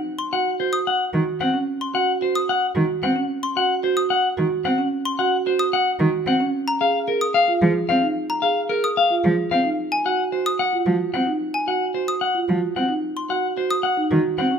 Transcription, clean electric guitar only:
\new Staff \with { instrumentName = "Clean electric guitar" } { \time 3/4 \key ges \lydian \tempo 4 = 111 r8 ges''16 r16 c''16 r16 ges''16 r8. ges''16 r16 | r8 ges''16 r16 c''16 r16 ges''16 r8. ges''16 r16 | r8 ges''16 r16 c''16 r16 ges''16 r8. ges''16 r16 | r8 ges''16 r16 c''16 r16 ges''16 r8. ges''16 r16 |
r8 f''16 r16 bes'16 r16 f''16 r8. f''16 r16 | r8 f''16 r16 bes'16 r16 f''16 r8. f''16 r16 | r8 ges''16 r16 c''16 r16 ges''16 r8. ges''16 r16 | r8 ges''16 r16 c''16 r16 ges''16 r8. ges''16 r16 |
r8 ges''16 r16 c''16 r16 ges''16 r8. ges''16 r16 | }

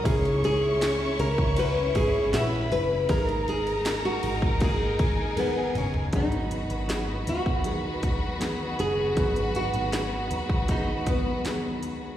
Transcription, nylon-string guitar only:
\new Staff \with { instrumentName = "Nylon-string guitar" } { \time 4/4 \key gis \minor \tempo 4 = 79 gis'8 gis'4 ais'8 b'8 gis'8 e'8 b'8 | ais'8 gis'8. fis'8. gis'4 b8 cis'8 | dis'4. fis'2 gis'8~ | gis'8 fis'4. dis'8 b4 r8 | }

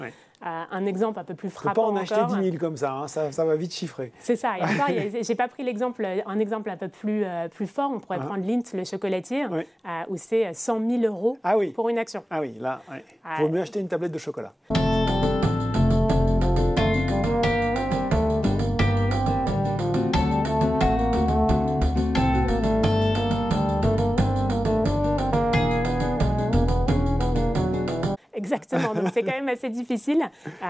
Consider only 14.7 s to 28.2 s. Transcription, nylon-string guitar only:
\new Staff \with { instrumentName = "Nylon-string guitar" } { \time 4/4 \key g \minor \tempo 4 = 89 << { <c' d' a'>8. <c' d' a'>8. <c' d' a'>16 r16 <c' d' a'>8 r16 <c' d' a'>8 <c' d' a'>8 <g bes d'>16~ | <g bes d'>8. <g bes d'>8. <g bes d'>16 r16 <g bes d'>8 r16 <g bes d'>8 <g bes d'>8 <a c' fis'>16~ | <a c' fis'>8. <a c' fis'>8. <a c' fis'>16 r16 <a c' fis'>8. <a c' fis'>8 <a c' fis'>8 <g d'>16~ | <g d'>8. <g bes d'>8. <g bes d'>16 r16 <g bes d'>8 r16 <g bes d'>8 <g bes d'>8 <d' aes'>16~ |
<d' aes'>8. <b d' gis'>8 <b d' gis'>8. <b gis'>8. <b d' gis'>8 <b d' gis'>8. | } \\ { f4 f4 f4 f4 | g,4 d4 g,4 d4 | d4 r4 d4 a,4 | g,4 d4 g,4 d4 |
e4 b,4 e4 b,4 | } >> }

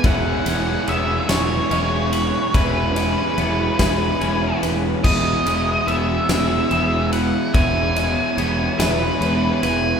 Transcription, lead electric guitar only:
\new Staff \with { instrumentName = "Lead electric guitar" } { \time 6/8 \key e \major \tempo 4. = 48 fis''4 e''8 cis''4. | b'2~ b'8 r8 | dis''4 e''4. fis''8 | gis''4. b'4 gis''8 | }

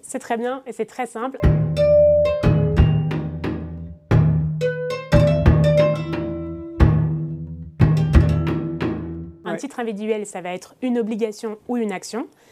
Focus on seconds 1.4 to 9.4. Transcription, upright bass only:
\new Staff \with { instrumentName = "Upright bass" } { \clef bass \time 4/4 \tempo 4 = 89 e,4. e,8 e,2 | e,8 r4 e,8 e,2 | e,4. e,8 e,2 | }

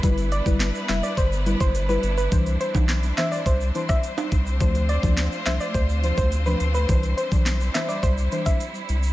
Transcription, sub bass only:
\new Staff \with { instrumentName = "Sub bass" } { \clef bass \time 4/4 \key c \major \tempo 4 = 105 g,,8. g,,8 r16 f,,16 r16 g,,8. g,,8. g,,8 | c,8 r16 b,,8. r8 c,8 r4 c,8 | d,8. d,8 r16 c,16 r16 d,8. d,8. d,8 | c,8 r16 b,,8. r8 c,8 r4 c,8 | }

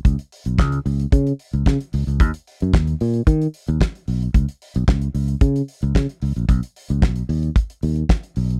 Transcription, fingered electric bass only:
\new Staff \with { instrumentName = "Fingered electric bass" } { \clef bass \time 4/4 \key dis \phrygian \tempo 4 = 112 cis,16 r8 b,,16 cis,8 cis,8 cis8 r16 cis,16 cis16 r16 cis,16 cis,16 | dis,16 r8 fis,16 dis,8 ais,8 dis8 r16 dis,16 r8 b,,8 | cis,16 r8 b,,16 cis,8 cis,8 cis8 r16 cis,16 cis16 r16 cis,16 ais,,16 | b,,16 r8 cis,16 b,,8 dis,8 r8 dis,8 r8 b,,8 | }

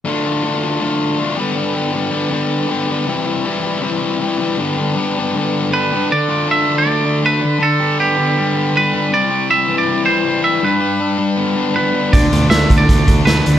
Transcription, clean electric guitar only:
\new Staff \with { instrumentName = "Clean electric guitar" } { \time 4/4 \key g \mixolydian \tempo 4 = 159 r1 | r1 | r1 | r2. b'4 |
d''4 e''8. d''4~ d''16 b'4 | a'4 g'2 b'4 | d''4 e''8. d''8. c''4 e''8 | b'4. r4. b'4 |
d''4 e''8. d''4~ d''16 b'4 | }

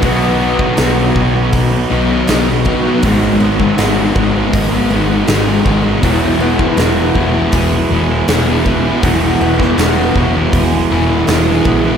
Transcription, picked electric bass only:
\new Staff \with { instrumentName = "Picked electric bass" } { \clef bass \time 4/4 \key e \lydian \tempo 4 = 80 b,,4 b,,8 b,,8 b,,8 b,,8 b,,4 | gis,,8 gis,,8 gis,,8 gis,,8 gis,,8 gis,,8 gis,,8 gis,,8 | e,,4 e,,8 e,,8 e,,8 e,,8 e,,4 | e,,8 e,,8 e,,8 e,,8 e,,8 e,,8 e,,8 ais,,8 | }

